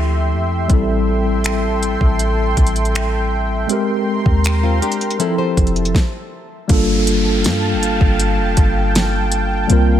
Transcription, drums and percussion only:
0.70 kick, closed hi-hat
1.44 finger snap, closed hi-hat
1.83 closed hi-hat
2.01 kick
2.19 closed hi-hat
2.57 kick, closed hi-hat
2.67 closed hi-hat
2.76 closed hi-hat
2.85 closed hi-hat
2.95 finger snap, closed hi-hat
3.69 closed hi-hat
4.26 kick
4.44 finger snap, closed hi-hat
4.82 closed hi-hat
4.92 closed hi-hat
5.01 closed hi-hat
5.11 closed hi-hat
5.20 closed hi-hat
5.57 kick, closed hi-hat
5.67 closed hi-hat
5.76 closed hi-hat
5.85 closed hi-hat
5.95 kick, snare
6.69 kick, closed hi-hat
7.07 closed hi-hat
7.44 snare, closed hi-hat
7.83 closed hi-hat
8.01 kick
8.19 closed hi-hat
8.57 kick, closed hi-hat
8.95 snare, closed hi-hat
9.32 closed hi-hat
9.70 closed hi-hat

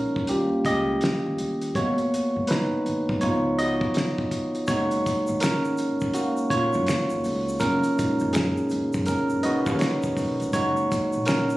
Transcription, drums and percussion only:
0.16 kick
0.27 closed hi-hat
0.65 kick, closed hi-hat
1.01 snare, closed hi-hat
1.38 closed hi-hat
1.61 closed hi-hat
1.75 kick, closed hi-hat
1.98 closed hi-hat
2.14 closed hi-hat
2.47 snare, closed hi-hat
2.86 closed hi-hat
3.09 kick
3.21 kick, closed hi-hat
3.59 closed hi-hat
3.81 kick
3.94 snare, closed hi-hat
4.18 kick
4.31 kick, closed hi-hat
4.55 closed hi-hat
4.67 kick, closed hi-hat, shaker
4.91 closed hi-hat, shaker
5.06 kick, closed hi-hat, shaker
5.27 shaker
5.40 finger snap, snare, closed hi-hat, shaker
5.65 shaker
5.77 closed hi-hat, shaker
6.00 kick, shaker
6.13 closed hi-hat, shaker
6.37 shaker
6.50 kick, closed hi-hat
6.73 shaker
6.87 finger snap, snare, closed hi-hat, shaker
7.10 shaker
7.24 open hi-hat, shaker
7.49 shaker
7.60 kick, closed hi-hat, shaker
7.83 closed hi-hat, shaker
7.99 kick, closed hi-hat, shaker
8.19 shaker
8.33 finger snap, snare, closed hi-hat, shaker
8.57 shaker
8.69 closed hi-hat, shaker
8.93 kick, shaker
9.06 kick, closed hi-hat, shaker
9.29 shaker
9.43 closed hi-hat
9.66 kick, shaker
9.79 finger snap, snare, closed hi-hat, shaker
10.03 kick, shaker
10.16 kick, open hi-hat, shaker
10.40 closed hi-hat, shaker
10.53 kick, closed hi-hat, shaker
10.77 shaker
10.92 kick, closed hi-hat, shaker
11.13 shaker
11.25 finger snap, snare, closed hi-hat, shaker
11.50 shaker

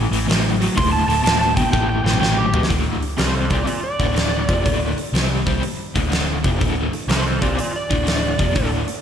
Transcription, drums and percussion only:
0.13 open hi-hat
0.30 snare, open hi-hat
0.62 open hi-hat
0.78 kick, open hi-hat
1.10 open hi-hat
1.26 snare, open hi-hat
1.57 kick, open hi-hat
1.73 kick
2.06 snare
2.13 mid tom
2.23 snare
2.54 floor tom
2.63 snare
2.70 kick, open hi-hat
3.02 open hi-hat
3.18 snare, open hi-hat
3.50 kick, open hi-hat
3.67 open hi-hat
4.00 kick, open hi-hat
4.16 snare, open hi-hat
4.49 kick, open hi-hat
4.66 kick, open hi-hat
4.98 open hi-hat
5.15 snare, open hi-hat
5.47 kick, open hi-hat
5.63 open hi-hat
5.96 kick, open hi-hat
6.12 snare, open hi-hat
6.44 kick, open hi-hat
6.61 kick, open hi-hat
6.93 open hi-hat
7.09 snare, open hi-hat
7.42 kick, open hi-hat
7.59 open hi-hat
7.91 kick, open hi-hat
8.07 snare, open hi-hat
8.39 kick, open hi-hat
8.55 kick, open hi-hat
8.88 open hi-hat

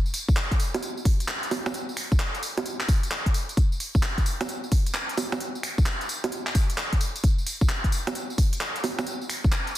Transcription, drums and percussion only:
0.06 tambourine
0.14 open hi-hat, tambourine
0.29 kick, tambourine
0.37 clap, closed hi-hat, tambourine
0.51 kick, closed hi-hat, tambourine
0.60 open hi-hat, tambourine
0.74 closed hi-hat, tambourine, high bongo
0.83 closed hi-hat, tambourine
0.97 tambourine
1.05 kick, open hi-hat, tambourine
1.20 closed hi-hat, tambourine
1.28 clap, tambourine
1.43 closed hi-hat, tambourine
1.51 open hi-hat, tambourine, high bongo
1.66 closed hi-hat, tambourine, high bongo
1.74 closed hi-hat, tambourine
1.89 tambourine
1.97 finger snap, open hi-hat, tambourine
2.12 kick, tambourine
2.20 clap, closed hi-hat, tambourine
2.35 closed hi-hat, tambourine
2.43 open hi-hat, tambourine
2.58 closed hi-hat, tambourine, high bongo
2.66 closed hi-hat, tambourine
2.80 finger snap, clap, tambourine
2.89 kick, open hi-hat, tambourine
3.03 closed hi-hat, tambourine
3.11 clap, tambourine
3.26 kick, closed hi-hat, tambourine
3.34 open hi-hat, tambourine
3.49 closed hi-hat, tambourine
3.57 kick, closed hi-hat, tambourine
3.72 tambourine
3.80 open hi-hat, tambourine
3.95 kick, tambourine
4.03 clap, closed hi-hat, tambourine
4.18 kick, closed hi-hat, tambourine
4.26 open hi-hat, tambourine
4.41 closed hi-hat, tambourine, high bongo
4.49 closed hi-hat, tambourine
4.64 tambourine
4.72 kick, open hi-hat, tambourine
4.86 closed hi-hat, tambourine
4.95 clap, tambourine
5.09 closed hi-hat, tambourine
5.17 open hi-hat, tambourine, high bongo
5.32 closed hi-hat, tambourine, high bongo
5.40 closed hi-hat, tambourine
5.55 tambourine
5.63 finger snap, open hi-hat, tambourine
5.78 kick, tambourine
5.86 clap, closed hi-hat, tambourine
6.01 closed hi-hat, tambourine
6.09 open hi-hat, tambourine
6.24 closed hi-hat, tambourine, high bongo
6.32 closed hi-hat, tambourine
6.47 finger snap, clap, tambourine
6.55 kick, open hi-hat, tambourine
6.70 closed hi-hat, tambourine
6.78 clap, tambourine
6.93 kick, closed hi-hat, tambourine
7.01 open hi-hat, tambourine
7.16 closed hi-hat, tambourine
7.24 kick, closed hi-hat, tambourine
7.38 tambourine
7.46 open hi-hat, tambourine
7.61 kick, tambourine
7.69 clap, closed hi-hat, tambourine
7.84 kick, closed hi-hat, tambourine
7.92 open hi-hat, tambourine
8.07 closed hi-hat, tambourine, high bongo
8.15 closed hi-hat, tambourine
8.30 tambourine
8.38 kick, open hi-hat, tambourine
8.53 closed hi-hat, tambourine
8.61 clap, tambourine
8.76 closed hi-hat, tambourine
8.84 open hi-hat, tambourine, high bongo
8.99 closed hi-hat, tambourine, high bongo
9.07 closed hi-hat, tambourine
9.21 tambourine
9.29 finger snap, open hi-hat, tambourine
9.44 kick, tambourine
9.52 clap, closed hi-hat, tambourine
9.67 closed hi-hat, tambourine

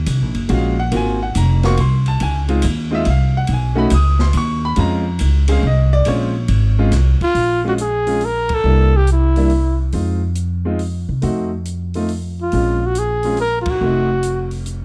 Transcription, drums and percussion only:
0.06 hi-hat pedal, ride
0.34 ride
0.49 ride
0.92 ride
1.35 hi-hat pedal, ride
1.63 snare, ride
1.77 ride
2.06 ride
2.20 ride
2.48 ride
2.62 hi-hat pedal, ride
3.05 ride
3.47 ride
3.90 hi-hat pedal, ride
4.19 snare
4.33 ride
4.76 ride
5.19 hi-hat pedal, ride
5.48 ride
6.05 ride
6.48 ride
6.92 snare, hi-hat pedal, ride
7.21 kick, ride
7.35 open hi-hat
7.78 closed hi-hat
8.07 open hi-hat
8.21 open hi-hat
8.49 kick, ride
9.07 closed hi-hat
9.36 open hi-hat
9.50 open hi-hat
9.92 open hi-hat
10.35 closed hi-hat
10.79 open hi-hat
11.22 open hi-hat
11.65 closed hi-hat
11.94 open hi-hat
12.09 open hi-hat
12.52 open hi-hat
12.95 closed hi-hat
13.23 open hi-hat
13.37 open hi-hat
13.66 kick, ride
14.23 closed hi-hat
14.51 open hi-hat
14.66 closed hi-hat

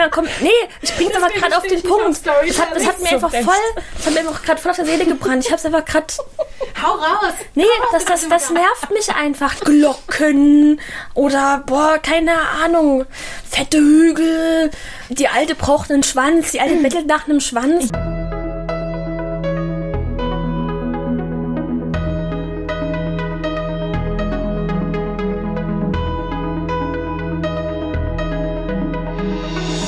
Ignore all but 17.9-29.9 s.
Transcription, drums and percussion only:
18.07 closed hi-hat
18.19 open hi-hat
18.44 closed hi-hat
18.57 closed hi-hat
19.19 open hi-hat
19.32 closed hi-hat
19.69 open hi-hat
19.82 closed hi-hat
20.07 closed hi-hat
20.19 open hi-hat
20.44 closed hi-hat
20.69 open hi-hat
20.94 closed hi-hat
21.07 closed hi-hat
21.19 open hi-hat
21.32 closed hi-hat
21.44 closed hi-hat
21.69 open hi-hat
21.82 closed hi-hat
22.19 open hi-hat
22.32 high conga
22.44 closed hi-hat
22.57 closed hi-hat
22.69 open hi-hat
22.82 closed hi-hat, high conga
23.19 open hi-hat
23.69 open hi-hat
23.94 closed hi-hat
24.07 closed hi-hat
24.19 open hi-hat
24.32 high conga
24.43 closed hi-hat
24.56 closed hi-hat
24.68 open hi-hat, low conga
24.81 closed hi-hat, high conga
25.06 closed hi-hat
25.18 open hi-hat, low conga
25.31 closed hi-hat
25.43 closed hi-hat
25.68 open hi-hat
25.81 closed hi-hat, high conga, low conga
26.07 closed hi-hat
26.19 open hi-hat
26.31 high conga
26.44 closed hi-hat
26.57 closed hi-hat
26.69 open hi-hat
26.81 high conga
26.94 closed hi-hat
27.07 closed hi-hat
27.19 open hi-hat
27.32 closed hi-hat
27.44 closed hi-hat
27.56 closed hi-hat
27.68 open hi-hat
27.82 closed hi-hat
27.93 closed hi-hat
28.06 closed hi-hat
28.18 open hi-hat
28.32 high conga
28.44 closed hi-hat
28.57 open hi-hat
28.69 open hi-hat, low conga
28.82 closed hi-hat, high conga
28.94 closed hi-hat
29.07 closed hi-hat
29.19 open hi-hat, low conga
29.44 closed hi-hat
29.57 closed hi-hat
29.69 open hi-hat
29.82 high conga, low conga

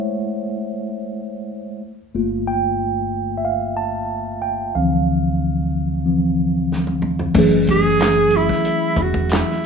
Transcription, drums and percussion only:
6.72 snare
6.87 high tom
7.02 mid tom
7.19 floor tom
7.34 kick, crash
7.67 kick, closed hi-hat
8.00 snare, clap, closed hi-hat
8.30 closed hi-hat
8.49 kick, snare
8.65 closed hi-hat
8.96 kick, closed hi-hat
9.14 kick
9.29 snare, clap, closed hi-hat
9.51 snare

